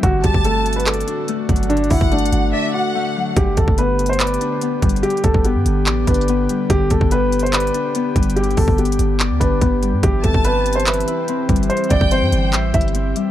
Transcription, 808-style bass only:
\new Staff \with { instrumentName = "808-style bass" } { \clef bass \time 4/4 \key g \major \tempo 4 = 144 g,,8 g,,16 g,,4.~ g,,16 r4 g,,8~ | g,,8 g,,16 g,,8. g,,8 r2 | g,,8 g,,16 g,,4.~ g,,16 r4 g,,8 | r8 g,,16 g,,8 g,16 g,,8 a,,8 g,,4 r8 |
g,,8 g,,16 g,,4.~ g,,16 r4 g,,8~ | g,,8 g,,16 g,,8. g,,8. d,16 g,,8 g,,8. g,16 | g,,8 g,,16 g,,4.~ g,,16 r4 g,,8 | r8 g,,16 g,,8 g,16 g,,8 a,,8 g,,4 r8 | }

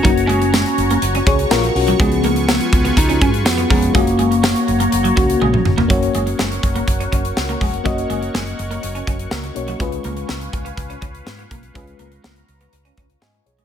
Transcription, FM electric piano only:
\new Staff \with { instrumentName = "FM electric piano" } { \time 4/4 \key fis \major \tempo 4 = 123 << { r2 r8 <gis' cis''>8 <eis' ais'>8 <cis' fis'>8~ | <cis' fis'>8 r2. r8 | r1 | r1 |
r1 | r1 | r2. <dis'' gis''>8 <gis' cis''>8 | } \\ { <ais cis' fis'>1 | <eis gis b cis' gis'>2.~ <eis gis b cis' gis'>8 <eis gis b cis' gis'>8 | <ais cis' fis'>2~ <ais cis' fis'>8 <ais cis' fis'>4. | <ais cis' fis' cis''>1 |
<ais cis' fis' dis''>2.~ <ais cis' fis' dis''>8 <ais cis' fis' cis''>8 | <gis cis' eis' b'>1 | <gis cis' eis' b'>1 | } >> }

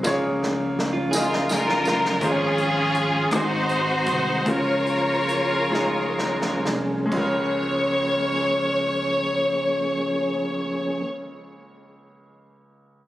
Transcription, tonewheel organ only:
<<
  \new Staff \with { instrumentName = "Tonewheel organ" } { \time 6/8 \key des \major \tempo 4. = 46 <f des'>2. | <f des' aes'>4. <ees c' ges'>4. | <f des' aes'>2. | <f bes des' aes'>2.~ |
<f bes des' aes'>2. | }
  \new Staff \with { instrumentName = "Tonewheel organ" } { \time 6/8 \key des \major bes2. | aes2. | bes2. | r2. |
r2. | }
>>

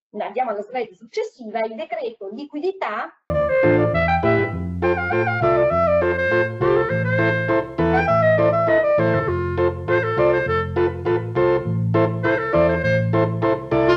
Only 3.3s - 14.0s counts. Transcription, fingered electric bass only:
\new Staff \with { instrumentName = "Fingered electric bass" } { \clef bass \time 4/4 \key f \lydian \tempo 4 = 202 d,8 r8 a,,4 e,4 a,8 g,8 | f,2 a,4 c,4 | f,2 a,4 c,4 | a,,2 c,4 e,4 |
a,,2 c,4 a,,8 g,,8 | f,,2 a,,4 c,4 | f,,2 a,,4 c,4 | a,,2 c,4 e,4 |
a,,2 c,4 c,4 | }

